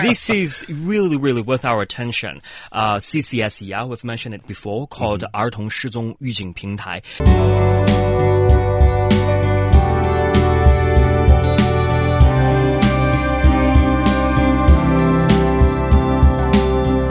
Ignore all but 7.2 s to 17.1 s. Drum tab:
CC |x-------|--------|--------|--------|
HH |x-x-x-x-|x-x-x-x-|x-x-x-x-|x-x-x-x-|
TB |--x---x-|--x---x-|--x---x-|--x---x-|
SD |--o---o-|--o---o-|--o---o-|--o---o-|
BD |o---oo--|o--ooo--|o---oo--|o--ooo--|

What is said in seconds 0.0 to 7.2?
this is really, really worth our attention. Uh, CCSE, yeah, we've mentioned it before, called 儿童失踪预警平台.